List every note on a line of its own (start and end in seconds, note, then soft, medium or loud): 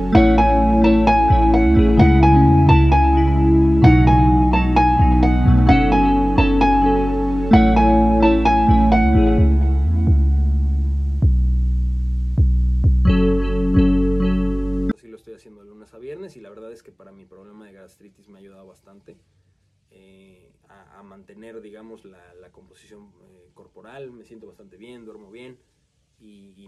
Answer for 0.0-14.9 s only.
0.00 0.11 F#1 loud
0.00 0.11 F#3 medium
0.00 0.16 F#3 loud
0.00 0.16 C#4 medium
0.00 1.96 C#4 medium
0.00 0.13 A4 medium
0.00 0.17 A4 loud
0.00 0.11 G#5 loud
0.12 1.26 A1 loud
0.12 0.76 A3 loud
0.12 1.98 A3 medium
0.12 0.77 E4 loud
0.12 3.80 E4 medium
0.12 0.36 F#5 loud
0.17 0.78 C#5 loud
0.38 0.81 G#5 medium
0.82 1.25 A3 medium
0.82 1.26 E4 medium
0.82 1.05 A5 medium
0.86 1.27 C#5 medium
1.07 1.50 G#5 loud
1.28 1.66 A1 loud
1.28 1.71 A3 medium
1.28 1.72 E4 medium
1.32 1.73 C#5 medium
1.54 1.97 F#5 medium
1.65 1.76 C#2 loud
1.74 1.98 A1 loud
1.74 1.96 A3 medium
1.74 1.97 E4 medium
1.79 1.98 G#4 medium
1.97 2.47 C#2 loud
1.97 2.30 C#3 medium
1.97 3.82 C#3 medium
1.97 3.82 G#3 medium
1.97 2.31 G#3 medium
1.97 2.20 F#5 loud
2.02 2.32 E4 loud
2.23 2.66 G#5 medium
2.32 2.64 C#3 medium
2.32 2.65 G#3 medium
2.36 2.66 C#4 medium
2.46 2.67 E2 loud
2.66 3.80 C#2 loud
2.66 3.09 C#3 medium
2.66 3.10 G#3 medium
2.66 2.90 A5 medium
2.71 3.11 E4 medium
2.92 3.80 G#5 medium
3.12 3.76 C#3 medium
3.12 3.77 G#3 medium
3.17 3.78 E4 medium
3.82 4.95 B1 loud
3.82 4.45 B2 loud
3.82 4.47 F#3 medium
3.82 7.50 F#3 medium
3.82 5.67 B3 medium
3.82 5.67 D#4 medium
3.82 4.05 F#5 loud
3.86 4.48 D#4 loud
4.07 4.50 G#5 medium
4.51 4.94 B2 medium
4.51 4.95 F#3 medium
4.51 4.74 A5 medium
4.56 4.96 D#4 medium
4.76 5.20 G#5 loud
4.97 5.44 B1 loud
4.97 5.40 B2 medium
4.97 5.41 F#3 medium
5.02 5.42 D#4 medium
5.23 5.66 F#5 medium
5.43 5.68 B1 loud
5.43 5.65 B2 medium
5.43 5.65 F#3 medium
5.48 5.67 A3 medium
5.66 6.35 F#1 loud
5.66 5.99 F#3 loud
5.66 9.34 C#4 medium
5.66 6.00 C#4 medium
5.66 7.51 A4 medium
5.66 5.89 F#5 medium
5.71 6.01 A4 loud
5.92 6.35 G#5 medium
6.01 6.33 F#3 medium
6.01 6.35 C#4 medium
6.06 6.36 A4 medium
6.36 7.49 F#1 loud
6.36 6.78 F#3 medium
6.36 6.80 C#4 medium
6.36 6.59 A5 medium
6.40 6.81 A4 medium
6.61 7.49 G#5 medium
6.81 7.45 F#3 medium
6.81 7.46 C#4 medium
6.86 7.48 A4 medium
7.51 8.65 A1 loud
7.51 8.15 A3 loud
7.51 9.36 A3 medium
7.51 8.16 E4 medium
7.51 9.36 E4 medium
7.51 7.74 F#5 loud
7.55 8.17 C#5 loud
7.76 8.20 G#5 medium
8.20 8.63 A3 medium
8.20 8.64 E4 medium
8.20 8.43 A5 medium
8.25 8.65 C#5 medium
8.45 8.89 G#5 loud
8.66 9.05 A1 loud
8.66 9.09 A3 medium
8.66 9.10 E4 medium
8.71 9.11 C#5 medium
8.92 9.35 F#5 medium
9.03 9.14 C#2 loud
9.13 9.37 A1 loud
9.13 9.35 A3 medium
9.13 9.36 E4 medium
9.17 9.37 G#4 medium
9.38 9.85 C#2 loud
9.84 10.06 E2 medium
10.07 11.18 C#2 loud
11.22 12.34 B1 loud
12.38 12.82 B1 loud
12.84 13.06 B1 loud
13.05 13.73 F#1 loud
13.05 13.37 F#3 medium
13.05 13.38 C#4 medium
13.09 13.39 A4 loud
13.39 13.72 F#3 medium
13.39 13.73 C#4 medium
13.44 13.74 A4 medium
13.74 14.88 F#1 loud
13.74 14.17 F#3 medium
13.74 14.18 C#4 medium
13.79 14.19 A4 medium
14.20 14.84 F#3 medium
14.20 14.85 C#4 medium
14.24 14.86 A4 medium